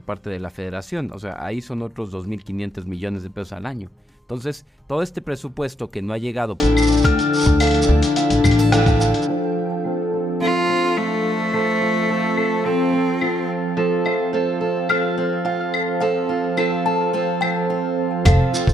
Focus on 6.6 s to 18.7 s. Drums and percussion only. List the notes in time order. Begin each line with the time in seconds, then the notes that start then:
6.60 closed hi-hat
6.63 closed hi-hat, shaker
6.77 claves, shaker
6.82 shaker
6.87 shaker
6.92 shaker
6.97 shaker
7.01 kick, closed hi-hat, shaker
7.19 closed hi-hat, shaker
7.33 shaker
7.36 shaker
7.38 closed hi-hat, shaker
7.40 shaker
7.42 shaker
7.45 kick, shaker
7.60 closed hi-hat, claves, shaker
7.64 closed hi-hat
7.67 closed hi-hat
7.71 closed hi-hat
7.74 closed hi-hat
7.82 shaker
8.03 closed hi-hat, shaker
8.16 closed hi-hat, shaker
8.30 closed hi-hat, shaker
8.44 kick, claves, shaker
8.51 closed hi-hat
8.59 shaker
8.72 cross-stick, closed hi-hat, shaker
8.86 kick, closed hi-hat, shaker
9.01 shaker
9.14 closed hi-hat
9.22 shaker
9.84 claves
10.69 claves
11.53 claves
12.37 claves
13.21 claves
14.06 claves
14.89 claves
15.74 claves
16.58 claves
17.42 claves
18.25 kick, closed hi-hat, claves, shaker
18.54 shaker
18.67 kick, shaker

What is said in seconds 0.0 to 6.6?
parte de la federación, o sea, ahí son otros 2.500 millones de pesos al año. Entonces, todo este presupuesto que no ha llegado